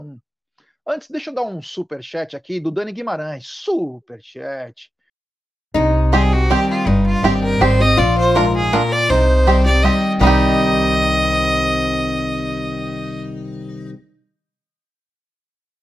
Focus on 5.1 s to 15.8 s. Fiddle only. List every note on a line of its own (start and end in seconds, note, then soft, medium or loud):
6.13 6.34 G#4 medium
6.33 6.52 F#4 medium
6.50 6.70 G4 medium
6.70 6.89 F4 medium
6.87 7.05 D#4 medium
7.06 7.25 F4 medium
7.24 7.43 G4 medium
7.43 7.62 A#4 medium
7.61 7.82 C5 medium
7.81 8.00 D#5 loud
7.98 8.17 D5 medium
8.18 8.37 C5 medium
8.35 8.55 A#4 medium
8.56 8.74 G#4 medium
8.72 8.94 A#4 medium
8.92 9.11 D5 loud
9.09 9.65 C5 loud
9.65 9.84 D5 medium
9.83 10.12 D#5 medium
10.20 13.19 D#5 loud